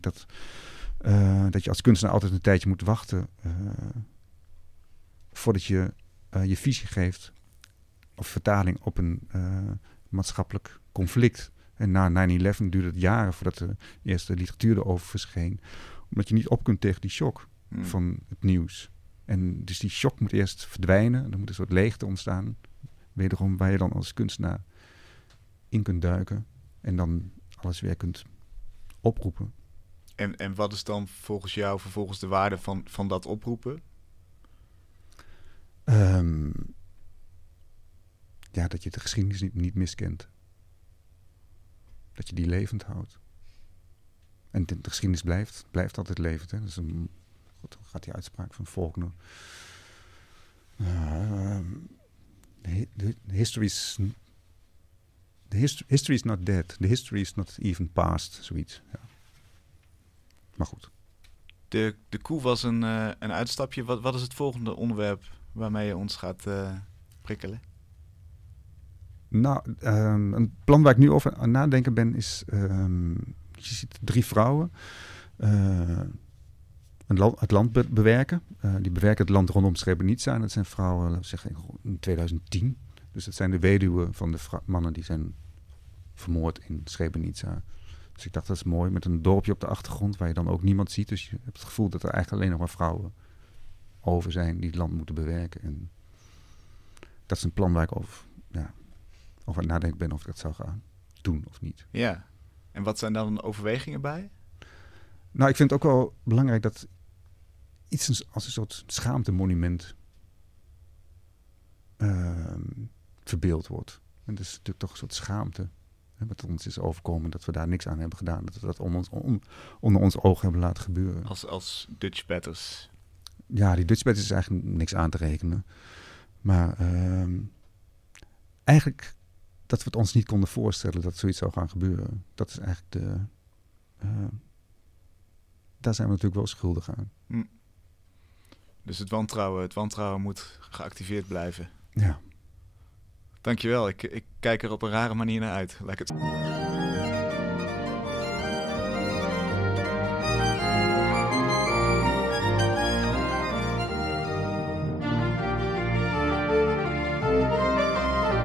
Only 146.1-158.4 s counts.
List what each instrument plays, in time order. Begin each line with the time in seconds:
146.20 double bass section D#2, cello section D#2, timpani D#3, viola section G3 D#4, french horn section G3 D#4, bassoon D#4, violin section G4 D#5 A#6, trumpet A#4, oboe A#5, flute A#5
146.48 oboe F5, flute F5, violin section F6
146.57 double bass section F1, cello section F2, viola section C4 D#4, bassoon G4, violin section A#4 G6, oboe G5, flute G5
146.75 oboe G#5, flute G#5, violin section G#6
146.94 double bass section G1, cello section G2, viola section A#3, violin section D#4 G6, bassoon D#4, oboe G5, flute G5
147.03 oboe F5, flute F5, violin section F6
147.13 oboe D#5, flute D#5, violin section D#6
147.30 double bass section F1, cello section F2, french horn section G#3 F4, viola section A#3 F4, bassoon D4, violin section D4 D5 D6, flute D5, oboe D5
147.59 oboe D#5, flute D#5, violin section D#6
147.67 double bass section G1, cello section G2, viola section A#3 D4, bassoon F4, violin section F4 D5 D6, oboe D5, flute D5
147.85 oboe C5, flute C5, violin section C6
148.04 double bass section F1, cello section F2, viola section G#3 D4, bassoon D4, violin section F4 A#4 D6, oboe D5, flute D5
148.22 flute F5, oboe F5, violin section F6
148.40 cello section D#2, double bass section D#2, french horn section G3 D#4, viola section G3 D#4, bassoon D#4, violin section G4 A#4 G6, trumpet A#4, flute G5, oboe G5
148.69 oboe D5, flute D5, violin section D6
148.76 double bass section G1, cello section G2, viola section A#3, bassoon C4, violin section C5 D#6, flute D#5, oboe D#5
148.94 flute F5, oboe F5, violin section F6
149.11 double bass section F1, cello section F2, viola section C4, violin section G4 A#4 D#6, flute D#5, oboe D#5
149.20 flute D5, oboe D5, violin section D6
149.29 oboe C5, flute C5, violin section C6
149.47 double bass section G1, cello section G2, viola section A#3 F4, bassoon A#3, violin section G4 A#4 A#5, oboe A#4, flute A#4
149.76 flute D5, oboe D5, violin section D6
149.84 double bass section G#1, cello section G#2, viola section D#3 D#4, bassoon D#4, violin section G4 C6, flute C5, oboe C5
150.02 flute A#4, oboe A#4, violin section A#5
150.21 double bass section A#1, cello section A#2, viola section D#4, bassoon G4, violin section G4 D#6, flute D#5, oboe D#5
150.37 flute G5, oboe G5, violin section G6
150.57 double bass section G#1, cello section G#2, french horn section F3 F4, viola section F3 C4, bassoon F4, violin section F4 C5 F6, trumpet G#4, flute F5, oboe F5
150.76 viola section G#3
150.94 double bass section A#1, cello section A#2, viola section G3, bassoon C4, violin section F4 A#4
151.12 viola section F3, flute D6, oboe D6, violin section D7
151.29 double bass section C2, cello section C3, french horn section F3 F4, bassoon D#4, trumpet G#4, violin section G#4 C7, flute C6, oboe C6
151.48 oboe C6, flute C6, violin section C7
151.66 double bass section A#1, cello section A#2, french horn section F3 F4, viola section F3 D4, bassoon D4, violin section G4 A#4 D7, trumpet A#4, oboe D6, flute D6
151.87 viola section G3
152.03 double bass section C2, cello section C3, french horn section F3 F4, viola section D4, violin section A#4 A#6, trumpet A#4, oboe A#5, flute A#5
152.30 oboe G#5, flute G#5, violin section G#6
152.40 double bass section G#1, cello section G#2, french horn section F3 F4, viola section F3 F4, bassoon D4, violin section F4 A#6, trumpet A#4, oboe A#5, flute A#5
152.57 flute G5, oboe G5, violin section G6
152.75 double bass section A#1, cello section A#2, french horn section F3 D4, viola section F3 D4, violin section F4 D5 G#6, trumpet A#4, flute G#5, oboe G#5
153.03 oboe D#5, flute D#5, violin section D#6
153.12 double bass section C2, cello section C3, viola section F3, french horn section G3 D#4, bassoon D#4, violin section D#4 G4 F6, trumpet C5, oboe F5, flute F5
153.31 flute G5, oboe G5, violin section G6
153.41 flute D#5, oboe D#5, violin section D#6
153.49 double bass section A#1, cello section A#2, french horn section G#3 F4, violin section F4 A#4 D6, bassoon F4, trumpet A#4, oboe D5, flute D5
153.77 oboe F5, flute F5, violin section F6
153.87 cello section D#2, double bass section D#2, viola section D#3 D#4, timpani D#3, french horn section G3 D#4, violin section G4 A#4 F6, bassoon G4, trumpet A#4, flute F5, oboe F5
153.96 timpani D#3
154.04 timpani D#3
154.13 timpani D#3
154.20 timpani D#3
154.26 double bass section G1, cello section G2, timpani D#3, french horn section G3 D#4, trumpet A#4, flute D#5, oboe D#5, violin section D#6
154.36 timpani D#3
154.43 timpani D#3
154.51 timpani D#3
154.58 timpani D#3
154.64 double bass section F1, cello section F2, timpani D#3
154.74 timpani D#3
154.82 timpani D#3
154.89 timpani D#3
155.00 double bass section A#1, cello section A#2, french horn section F3 D4, bassoon A#3, oboe D4, viola section D4, violin section D5 F5, flute D5, trumpet D5, clarinet F5
155.19 oboe F4, viola section F4, violin section F5, flute F5
155.38 double bass section A#1, cello section A#2, oboe G4, viola section G4, violin section F5 G5, flute G5
155.57 oboe G4, viola section G4, violin section F5 G5, flute G5
155.75 double bass section A#1, cello section A#2, oboe F4, viola section F4, violin section F5, flute F5
155.94 oboe A#4, viola section A#4, violin section F5 A#5, flute A#5
156.10 double bass section D2, cello section D3, bassoon D4, oboe A4, viola section A4, violin section F5 A5, flute A5
156.29 oboe G4, viola section G4, violin section F5 G5, flute G5
156.48 double bass section D2, cello section D3, viola section A4, oboe A4, violin section F5 A5, flute A5
156.66 oboe A4, viola section A4, violin section F5 A5, flute A5
156.76 viola section G4, oboe G4, flute G5, violin section G5
156.84 double bass section D2, cello section D3, oboe F4, viola section F4, violin section F5, flute F5
157.04 violin section F5
157.21 double bass section C2, cello section C3, timpani C3, french horn section F3 C4, bassoon D#4, oboe A4, viola section A4, trumpet D#5, violin section F5 A5, clarinet F5, flute A5
157.40 violin section F5
157.48 oboe A#4, viola section A#4, flute A#5, violin section A#5
157.58 double bass section C2, cello section C3, oboe C5, viola section C5, violin section F5 C6, flute C6
157.76 oboe D5, viola section D5, violin section F5 D6, flute D6
157.95 double bass section C2, cello section C3, oboe C5, viola section C5, violin section F5 C6, flute C6
158.13 violin section F5
158.22 oboe A4, viola section A4, flute A5, violin section A5
158.30 double bass section A#1, cello section A#2, french horn section D4, bassoon D4, oboe G4, viola section G4, violin section D5 G5, trumpet D5, flute G5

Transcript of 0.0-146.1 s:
dat, eh, dat je als kunstenaar altijd een tijdje moet wachten eh, voordat je eh, je visie geeft of vertaling op een maatschappelijk conflict. En na 9-11 duurde het jaren voordat de eerste literatuur erover verscheen. Omdat je niet op kunt tegen die shock Hm. van het nieuws. En dus die shock moet eerst verdwijnen. Er moet een soort leegte ontstaan. Wederom waar je dan als kunstenaar in kunt duiken. En dan alles weer kunt oproepen. En, en wat is dan volgens jou vervolgens de waarde van, van dat oproepen? Ehm, ja, dat je de geschiedenis niet, niet miskent. Dat je die levend houdt. En de, de geschiedenis blijft, blijft altijd levend. Hè? Dat is een, goed, dan gaat die uitspraak van Faulkner. Ehm, the the history is... The hist- history is not dead. The history is not even past. Zoiets. Ja. Maar goed. De, de koe was een, eh, een uitstapje. Wat, wat is het volgende onderwerp waarmee je ons gaat eh, prikkelen? Nou, ehm, een plan waar ik nu over aan nadenken ben is... ehm, je ziet drie vrouwen uh, een land, het land bewerken. Uh, die bewerken het land rondom Srebrenica. En dat zijn vrouwen, laten we zeggen, in 2010. Dus dat zijn de weduwen van de mannen die zijn vermoord in Srebrenica. Dus ik dacht, dat is mooi, met een dorpje op de achtergrond waar je dan ook niemand ziet. Dus je hebt het gevoel dat er eigenlijk alleen nog maar vrouwen over zijn die het land moeten bewerken. En dat is een plan waar ik over, ja, over aan nadenken ben of ik dat zou gaan doen of niet. Ja, en wat zijn dan overwegingen bij? Nou, ik vind het ook wel belangrijk dat iets als een soort schaamtemonument uh, verbeeld wordt. En dat is natuurlijk toch een soort schaamte wat ons is overkomen, dat we daar niks aan hebben gedaan. Dat we dat onder ons, onder ons ogen hebben laten gebeuren. Als, als Dutch Batters? Ja, die Dutch Batters is eigenlijk niks aan te rekenen. Maar uh, eigenlijk dat we het ons niet konden voorstellen dat zoiets zou gaan gebeuren. Dat is eigenlijk de... Uh, daar zijn we natuurlijk wel schuldig aan. Hm. Dus het wantrouwen, het wantrouwen moet geactiveerd blijven. Ja. Dankjewel. Ik, ik kijk er op een rare manier naar uit, laat ik het